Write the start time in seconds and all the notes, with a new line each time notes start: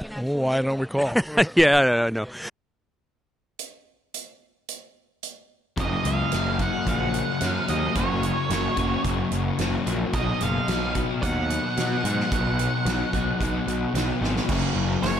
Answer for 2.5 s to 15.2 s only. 3.59 closed hi-hat
4.14 closed hi-hat
4.69 closed hi-hat
5.23 closed hi-hat
5.77 F#1 F#2 C#3 F#3 A#3 C#4 F#4 D#5, kick, closed hi-hat
6.04 C#2 F#3 A#3 C#4 F#4 F5, closed hi-hat
6.32 F#1 F#3 A#3 C#4 F#4, snare, closed hi-hat
6.59 F#3 A#3 C#4 F#4 F#5, kick, closed hi-hat
6.86 A#1 F#2 C#3 F#3 A#3 C#4 F#4 F#5, kick, closed hi-hat
7.13 F#3 A#3 C#4 F#4, closed hi-hat
7.40 F#2 F#3 A#3 C#4 F#4, snare, closed hi-hat
7.46 F5
7.67 D#2 F#3 A#3 C#4 F#4 D#5, closed hi-hat
7.94 F#1 F#2 C#3 F#3 A#3 C#4 F#4 C#5, kick, closed hi-hat
8.21 F#3 A#3 C#4 F#4, closed hi-hat
8.50 F#1 F#3 A#3 C#4 F#4, snare, closed hi-hat
8.76 F#1 F#3 A#3 C#4 F#4, kick, closed hi-hat
9.04 F#1 F#2 C#3 F#3 A#3 C#4 F#4, kick, closed hi-hat
9.32 F#1 F#3 A#3 C#4 F#4, closed hi-hat
9.58 F#1 F#3 A#3 C#4 F#4, snare, closed hi-hat
9.86 A#1 F#3 A#3 C#4 F#4, closed hi-hat
10.13 B1 B2 D#3 F#3 B3 C#4 D#4 F#4 D#5, kick, closed hi-hat
10.41 F#1 B3 D#4 F#4 F5, closed hi-hat
10.68 B1 F#3 B3 D#4 F#4, snare, closed hi-hat
10.95 B3 D#4 F#4, kick, closed hi-hat
11.22 D#2 B2 F#3 B3 D#4 F#4 F#5, kick, closed hi-hat
11.50 B3 D#4 F#4, closed hi-hat
11.77 B2 F#3 B3 D#4 F#4, snare, closed hi-hat
12.04 G#2 B3 D#4 F#4, closed hi-hat
12.20 snare
12.31 B1 B2 D#3 F#3 B3 C#4 D#4 F#4, kick, closed hi-hat
12.59 B3 D#4 F#4, closed hi-hat
12.85 B1 F#3 B3 D#4 F#4, snare, closed hi-hat
13.13 B1 B3 D#4 F#4, kick, closed hi-hat
13.40 B1 B2 F#3 B3 D#4 F#4, kick, closed hi-hat
13.67 B1 B3 D#4 F#4, closed hi-hat
13.94 B1 F#3 B3 D#4 F#4, snare, closed hi-hat
14.21 G#1 B3 D#4 F#4, snare
14.37 snare
14.48 F#1 F#2 C#3 F#3 A#3 C#4 F#4, kick, crash
14.75 F#1
15.02 F#1 C#5, snare, open hi-hat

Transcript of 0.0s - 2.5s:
Oh, I don't recall. yeah, I know.